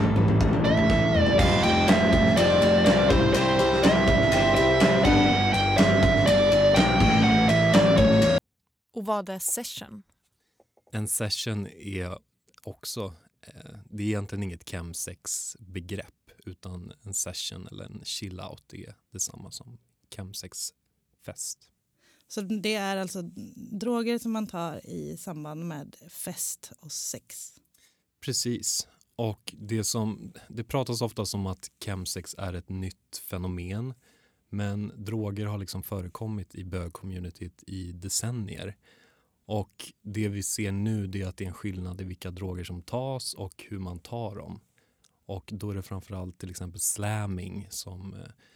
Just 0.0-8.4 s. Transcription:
0.00 0.15 A1 medium
0.00 0.65 A2 medium
0.00 0.90 D4 medium
0.00 0.89 A4 medium
0.00 floor tom medium
0.16 0.40 A1 medium
0.16 0.64 E4 medium
0.16 floor tom medium
0.16 mid tom medium
0.28 floor tom medium
0.41 0.65 A1 medium
0.41 1.39 A3 medium
0.41 kick loud
0.41 floor tom medium
0.53 floor tom medium
0.65 0.89 A1 medium
0.65 1.13 E4 medium
0.65 1.21 E5 medium
0.65 floor tom medium
0.77 floor tom medium
0.90 1.14 A1 medium
0.90 1.39 A4 medium
0.90 kick medium
0.90 snare soft
1.02 high tom medium
1.14 1.39 E1 medium
1.14 1.39 E4 medium
1.14 mid tom medium
1.21 1.39 D5 medium
1.26 floor tom medium
1.39 1.62 F1 medium
1.39 1.88 F2 medium
1.39 1.88 C3 medium
1.39 1.65 F3 medium
1.39 1.65 G3 medium
1.39 1.64 C4 medium
1.39 1.62 F4 loud
1.39 1.63 F5 loud
1.39 kick loud
1.39 crash loud
1.63 1.87 F1 medium
1.63 1.86 F3 medium
1.63 1.88 G3 medium
1.63 1.89 C4 medium
1.63 1.89 F4 medium
1.63 1.86 G5 medium
1.63 ride medium
1.88 2.11 F1 medium
1.88 2.14 F3 medium
1.88 2.14 G3 medium
1.88 2.12 C4 medium
1.88 2.11 F4 medium
1.88 2.39 E5 loud
1.88 snare loud
1.88 ride loud
2.12 2.36 F1 medium
2.12 2.36 F3 medium
2.12 2.37 G3 soft
2.12 2.38 C4 medium
2.12 2.38 F4 medium
2.12 kick medium
2.12 ride medium
2.27 snare soft
2.36 2.60 F1 medium
2.36 2.85 F2 medium
2.36 2.86 C3 medium
2.36 2.63 F3 loud
2.36 2.63 G3 medium
2.36 2.61 C4 medium
2.36 2.60 F4 loud
2.36 2.84 D5 loud
2.36 ride loud
2.61 2.85 F1 medium
2.61 2.84 F3 medium
2.61 2.86 G3 medium
2.61 2.86 C4 medium
2.61 2.87 F4 medium
2.61 ride medium
2.85 3.09 C2 medium
2.85 3.09 F3 medium
2.85 3.10 G3 medium
2.85 3.10 C4 medium
2.85 3.09 F4 medium
2.85 3.09 D5 loud
2.85 snare loud
2.85 ride medium
3.09 3.33 C2 medium
3.09 3.33 C3 medium
3.09 3.33 G3 medium
3.09 3.34 C4 medium
3.09 3.35 E4 medium
3.09 3.35 G4 medium
3.09 3.36 C5 medium
3.09 3.32 C5 medium
3.09 kick loud
3.09 ride medium
3.33 3.58 C2 medium
3.33 3.83 C3 medium
3.33 3.84 G3 loud
3.33 3.60 C4 loud
3.33 3.59 E4 loud
3.33 3.58 G4 medium
3.33 3.84 C5 medium
3.33 3.58 C5 medium
3.33 ride loud
3.59 3.82 C2 medium
3.59 3.82 C4 medium
3.59 3.83 E4 medium
3.59 3.84 G4 medium
3.59 3.84 C5 medium
3.59 ride medium
3.73 snare soft
3.83 4.07 C2 loud
3.83 4.09 C4 medium
3.83 4.08 E4 medium
3.83 4.07 G4 medium
3.83 4.06 C5 medium
3.83 4.54 E5 medium
3.83 snare loud
3.83 ride loud
4.08 4.31 C2 medium
4.08 4.32 C4 medium
4.08 4.32 E4 medium
4.08 4.33 G4 medium
4.08 4.33 C5 medium
4.08 kick medium
4.08 ride medium
4.21 snare soft
4.31 4.56 G1 medium
4.31 4.81 C3 loud
4.31 4.81 G3 medium
4.31 4.57 C4 loud
4.31 4.57 E4 medium
4.31 4.56 G4 medium
4.31 4.55 C5 medium
4.31 ride loud
4.55 4.80 C2 medium
4.55 4.79 C4 medium
4.55 4.80 E4 medium
4.55 4.81 G4 medium
4.55 4.82 C5 medium
4.55 5.04 E5 loud
4.55 ride medium
4.80 5.05 C2 medium
4.80 5.04 C4 medium
4.80 5.04 E4 medium
4.80 5.03 G4 medium
4.80 5.04 C5 medium
4.80 snare loud
4.80 ride medium
5.04 5.29 G1 medium
5.04 5.29 G2 medium
5.04 5.29 D3 medium
5.04 5.29 G3 medium
5.04 5.29 B3 medium
5.04 5.28 D4 medium
5.04 5.28 G4 medium
5.04 5.53 F#5 medium
5.04 kick medium
5.04 crash medium
5.30 5.53 G1 loud
5.53 5.78 G1 medium
5.53 5.77 G5 loud
5.53 ride medium
5.77 6.02 G1 medium
5.77 6.28 E5 loud
5.77 snare loud
5.77 ride loud
6.03 6.26 G1 loud
6.03 kick medium
6.03 ride medium
6.16 snare soft
6.26 6.51 G1 loud
6.26 6.77 D5 loud
6.26 ride loud
6.51 6.75 G1 medium
6.51 ride medium
6.74 6.99 B1 medium
6.74 7.23 G5 loud
6.74 snare medium
6.74 ride medium
7.00 7.24 A1 loud
7.00 kick medium
7.00 crash medium
7.23 7.48 A1 loud
7.23 7.47 F#5 loud
7.49 7.73 A1 loud
7.49 7.75 E5 loud
7.49 ride medium
7.73 7.97 A1 loud
7.73 7.97 D5 medium
7.73 snare loud
7.73 ride loud
7.97 8.21 A1 medium
7.97 8.38 C#5 medium
7.97 kick medium
7.97 ride medium
8.11 snare soft
8.22 8.38 E2 loud
8.22 ride loud

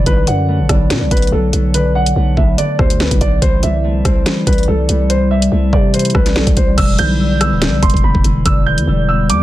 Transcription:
0.00 0.11 E3 medium
0.00 0.69 B3 medium
0.06 0.27 B1 loud
0.06 0.89 D3 loud
0.06 0.23 B4 loud
0.06 kick loud
0.06 closed hi-hat medium
0.27 0.61 F#2 loud
0.27 0.95 F#3 medium
0.27 0.67 F#5 medium
0.27 closed hi-hat medium
0.48 2.16 A3 medium
0.59 0.69 A1 loud
0.69 0.92 B1 loud
0.69 2.37 B3 medium
0.69 1.09 D5 medium
0.69 kick medium
0.69 cross-stick loud
0.69 closed hi-hat medium
0.90 1.03 B2 loud
0.90 1.73 D3 medium
0.90 snare loud
0.90 closed hi-hat medium
1.01 1.11 B1 loud
1.11 1.31 B1 loud
1.11 1.31 F#3 medium
1.11 1.28 B4 medium
1.11 kick loud
1.11 closed hi-hat medium
1.17 closed hi-hat medium
1.22 closed hi-hat medium
1.27 closed hi-hat soft
1.32 1.52 B1 loud
1.32 1.52 F#3 medium
1.32 1.72 A4 medium
1.53 2.14 B1 loud
1.53 1.79 F#3 medium
1.53 closed hi-hat medium
1.74 2.57 D3 medium
1.74 1.91 B4 medium
1.74 closed hi-hat medium
1.95 2.63 F#3 medium
1.95 2.35 F#5 medium
2.06 closed hi-hat medium
2.16 2.36 B1 loud
2.16 3.84 A3 medium
2.37 2.57 B1 loud
2.37 4.11 B3 medium
2.37 2.54 E5 medium
2.37 kick medium
2.58 3.47 D3 medium
2.58 2.75 D5 medium
2.58 closed hi-hat medium
2.79 3.10 D2 loud
2.79 2.99 F#3 medium
2.79 2.96 C5 medium
2.79 kick loud
2.79 cross-stick medium
2.90 closed hi-hat medium
3.00 3.20 F#3 medium
3.00 3.17 B4 medium
3.00 snare loud
3.11 3.20 B1 loud
3.11 kick medium
3.11 closed hi-hat medium
3.21 3.41 B1 loud
3.21 3.47 F#3 medium
3.21 3.38 D5 medium
3.21 kick medium
3.21 closed hi-hat medium
3.42 3.62 C2 loud
3.42 4.25 E3 medium
3.42 3.58 C5 loud
3.42 kick loud
3.42 closed hi-hat medium
3.63 4.03 C2 loud
3.63 4.46 G3 medium
3.63 4.02 E5 medium
3.63 closed hi-hat medium
3.84 5.51 A3 medium
4.05 4.25 C2 loud
4.05 5.73 C4 medium
4.05 4.44 C5 medium
4.05 kick medium
4.05 cross-stick loud
4.05 closed hi-hat medium
4.26 5.09 E3 medium
4.26 snare loud
4.26 closed hi-hat medium
4.47 4.67 C2 loud
4.47 4.67 G3 medium
4.47 4.63 B4 medium
4.47 kick loud
4.47 closed hi-hat medium
4.53 closed hi-hat medium
4.58 closed hi-hat medium
4.63 closed hi-hat soft
4.68 4.88 C2 loud
4.68 4.88 G3 medium
4.68 5.07 A4 medium
4.89 5.49 C2 loud
4.89 5.30 G3 medium
4.89 closed hi-hat medium
5.10 5.93 E3 medium
5.10 5.26 C5 medium
5.10 closed hi-hat medium
5.31 6.14 G3 medium
5.31 5.70 E5 medium
5.42 closed hi-hat medium
5.52 5.72 C2 loud
5.52 8.85 A3 medium
5.73 6.13 C3 loud
5.73 7.47 C4 medium
5.73 5.89 D5 medium
5.73 kick medium
5.94 6.83 E3 medium
5.94 6.10 C5 medium
5.94 closed hi-hat medium
5.99 closed hi-hat medium
6.05 closed hi-hat medium
6.10 closed hi-hat soft
6.15 6.37 C2 loud
6.15 6.35 G3 medium
6.15 6.31 B4 medium
6.15 kick loud
6.15 cross-stick loud
6.26 snare medium
6.26 closed hi-hat medium
6.36 6.46 B1 loud
6.36 6.56 G3 medium
6.36 6.52 A4 medium
6.36 snare loud
6.47 6.56 C2 loud
6.47 kick medium
6.47 closed hi-hat medium
6.57 6.77 C2 loud
6.57 6.83 G3 medium
6.57 6.73 C5 medium
6.57 kick medium
6.57 closed hi-hat medium
6.78 6.98 E1 loud
6.78 7.60 D3 loud
6.78 6.94 E6 loud
6.78 kick loud
6.78 closed hi-hat medium
6.78 crash loud
6.99 7.53 B1 loud
6.99 7.67 E3 medium
6.99 7.38 G6 loud
6.99 closed hi-hat medium
7.20 7.67 G3 medium
7.41 9.08 B3 medium
7.41 7.80 E6 medium
7.41 cross-stick loud
7.41 closed hi-hat medium
7.52 7.69 D1 loud
7.62 8.45 D3 medium
7.62 snare loud
7.62 closed hi-hat medium
7.67 7.82 B1 loud
7.82 7.93 E1 loud
7.82 8.02 E3 medium
7.82 7.99 C6 medium
7.82 kick loud
7.82 closed hi-hat medium
7.90 closed hi-hat medium
7.94 8.03 E1 loud
7.94 kick medium
7.94 closed hi-hat soft
8.03 8.14 E1 loud
8.03 8.23 E3 medium
8.03 8.43 B5 medium
8.15 8.24 E1 loud
8.15 kick medium
8.24 8.45 E1 loud
8.24 8.51 E3 medium
8.24 closed hi-hat medium
8.46 8.79 E1 loud
8.46 9.28 D3 medium
8.46 8.62 E6 medium
8.46 kick loud
8.46 closed hi-hat medium
8.66 9.34 E3 medium
8.66 9.06 G6 medium
8.78 8.87 E2 loud
8.78 closed hi-hat medium
8.87 9.31 E1 loud
8.87 9.34 G3 medium
9.08 9.43 B3 medium
9.08 9.25 E6 medium
9.29 9.43 E2 loud
9.29 9.43 D3 medium
9.29 9.43 D6 loud
9.29 closed hi-hat medium

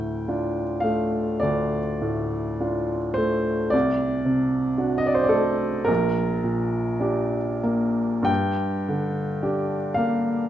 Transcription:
0.00 1.39 D2 soft
0.00 0.62 A2 soft
0.00 0.83 G5 medium
0.28 0.81 D4 soft
0.28 0.81 F4 soft
0.80 1.78 A3 soft
0.80 1.41 F5 medium
1.40 3.69 D2 soft
1.40 3.17 D5 medium
2.02 2.96 A2 soft
2.60 3.15 D4 soft
2.60 3.15 F4 soft
3.14 3.73 A3 soft
3.14 3.71 C5 medium
3.70 5.85 C2 soft
3.70 4.97 D5 medium
4.25 5.10 C3 soft
4.78 5.29 D4 soft
4.78 5.29 F#4 soft
4.98 5.07 D#5 medium
5.06 5.15 D5 medium
5.15 5.24 C5 medium
5.24 5.33 D5 medium
5.29 5.89 A3 soft
5.29 5.87 A4 medium
5.85 8.25 A#1 soft
5.85 8.27 A#4 medium
6.44 7.37 A#2 soft
7.00 7.59 D4 soft
7.00 7.60 G4 soft
7.63 8.29 A#3 soft
8.23 10.46 G2 medium
8.23 9.95 G5 medium
8.89 9.76 D3 soft
9.43 9.94 D4 soft
9.43 9.94 G4 soft
9.94 10.50 A#3 soft
9.94 10.50 F5 medium

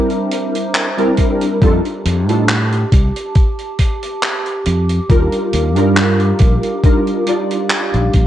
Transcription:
0.00 0.92 G3 medium
0.00 0.92 C4 medium
0.00 0.92 D4 medium
0.00 0.93 E4 medium
0.00 0.93 A#4 medium
0.00 1.58 C5 medium
0.00 1.59 E5 medium
0.00 1.58 A#5 medium
0.00 1.58 D6 medium
0.10 closed hi-hat soft
0.31 closed hi-hat medium
0.55 closed hi-hat medium
0.75 clap loud
0.75 closed hi-hat medium
0.97 1.57 G3 medium
0.97 1.57 C4 medium
0.97 1.57 D4 medium
0.97 1.57 E4 medium
0.97 1.57 A#4 loud
0.97 closed hi-hat soft
1.17 kick medium
1.17 closed hi-hat medium
1.41 closed hi-hat medium
1.61 1.78 F2 medium
1.61 1.78 G3 loud
1.61 1.78 D4 medium
1.61 1.79 D#4 medium
1.61 1.79 F4 medium
1.61 8.26 G4 medium
1.61 1.79 A4 loud
1.61 5.06 A5 medium
1.61 8.26 D6 medium
1.61 kick loud
1.61 closed hi-hat medium
1.85 closed hi-hat soft
2.05 2.29 F2 medium
2.05 closed hi-hat loud
2.28 2.83 A2 medium
2.28 2.43 G3 medium
2.28 2.43 D4 medium
2.28 2.43 D#4 medium
2.28 2.43 F4 medium
2.28 2.44 A4 medium
2.28 closed hi-hat medium
2.48 clap loud
2.48 closed hi-hat medium
2.72 closed hi-hat soft
2.92 3.09 C2 loud
2.92 kick loud
2.92 closed hi-hat loud
3.16 closed hi-hat medium
3.35 kick loud
3.35 closed hi-hat medium
3.59 closed hi-hat soft
3.79 kick medium
3.79 closed hi-hat loud
4.03 closed hi-hat medium
4.22 clap loud
4.22 closed hi-hat medium
4.46 closed hi-hat soft
4.66 4.98 F2 medium
4.66 closed hi-hat loud
4.89 closed hi-hat medium
5.09 5.26 D#2 medium
5.09 5.70 G3 medium
5.09 5.70 D4 medium
5.09 5.71 D#4 medium
5.09 5.71 F4 medium
5.09 5.71 A#4 medium
5.09 8.26 F5 medium
5.09 kick loud
5.09 closed hi-hat medium
5.32 closed hi-hat soft
5.53 5.77 D#2 medium
5.53 closed hi-hat medium
5.74 6.31 G2 medium
5.74 6.78 G3 medium
5.74 6.78 D4 medium
5.74 6.79 D#4 medium
5.74 6.79 F4 medium
5.74 6.79 A#4 medium
5.74 closed hi-hat medium
5.96 clap loud
5.96 closed hi-hat medium
6.20 closed hi-hat soft
6.39 6.57 A#1 loud
6.39 kick loud
6.39 closed hi-hat medium
6.63 closed hi-hat medium
6.83 7.23 G3 medium
6.83 7.23 D4 medium
6.83 7.23 D#4 medium
6.83 7.23 F4 medium
6.83 7.24 A#4 medium
6.83 kick loud
6.83 closed hi-hat medium
7.07 closed hi-hat soft
7.26 8.26 G3 medium
7.26 8.26 D4 medium
7.26 8.26 D#4 medium
7.26 8.26 F4 medium
7.26 8.26 D5 medium
7.26 closed hi-hat medium
7.51 closed hi-hat medium
7.70 clap loud
7.70 closed hi-hat medium
7.94 8.08 A#1 medium
7.94 closed hi-hat soft
8.13 8.26 A#1 medium
8.13 kick medium
8.13 closed hi-hat medium

